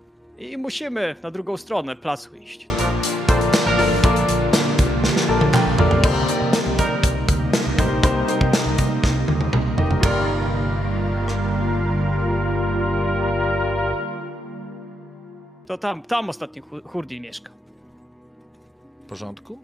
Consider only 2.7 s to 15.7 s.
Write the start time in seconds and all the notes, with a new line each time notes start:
Already playing: A#2 D3 F3 A#3 D4 F4 A4 A#4 D5
2.78 A#1 F3 D4 A#4, closed hi-hat
3.03 A#2 F3 A#3, closed hi-hat
3.28 A#1 C4 D4 F4 A4 A#4 C5 D5, kick, closed hi-hat
3.41 closed hi-hat
3.52 A#2 F3 A#3, snare, clap, closed hi-hat, tambourine
3.66 A1 F3 D4 A#4
3.78 G1 D4 F4 A4 A#4 D5, open hi-hat
3.92 A1
4.03 A#1 A#2 F3 A#3 D4 F4 G4 A4 A#4 D5, kick, closed hi-hat
4.16 closed hi-hat
4.28 A#1, closed hi-hat
4.53 snare, clap, closed hi-hat, tambourine
4.77 C2 F3 A#3, kick, closed hi-hat
5.02 A#2 F3 A#3, snare
5.16 snare
5.28 A#1 D4 F4 A4 A#4 D5 A5
5.41 high tom
5.53 A#2 F3 A#3 G5, clap, mid tom
5.66 A#1
5.78 A1 D4 F4 A4 A#4 D5, floor tom
5.88 A#1 F5, floor tom
6.03 C2 C3 G3 A#3 D#4 G4 A#4 C5, kick, crash
6.28 D#4 G4 A#4 D5, closed hi-hat
6.42 C3
6.53 snare, closed hi-hat
6.66 C2
6.79 C3 G3 D#4 A#4, kick, closed hi-hat
7.03 C2, kick, closed hi-hat
7.29 D2, kick, closed hi-hat
7.53 snare, closed hi-hat
7.67 C2
7.78 A1 D#4 G4 A#4 C5, kick, closed hi-hat
7.91 A#1
8.03 C2 C3 D#4 G4 A#4 C5, kick, closed hi-hat
8.28 D#4 G4 A#4 C5, closed hi-hat
8.41 C3, kick
8.53 snare, closed hi-hat
8.66 C2
8.78 C3, kick, closed hi-hat
9.04 C2, kick, snare
9.28 D#2, high tom
9.41 high tom
9.53 C2, mid tom
9.77 F1 D#4 G4 A#4 D#5, floor tom
9.91 floor tom
10.01 G1 G2 D3 G3 A#3 F4 G4 A#4, kick, ride
10.06 D5
11.28 cross-stick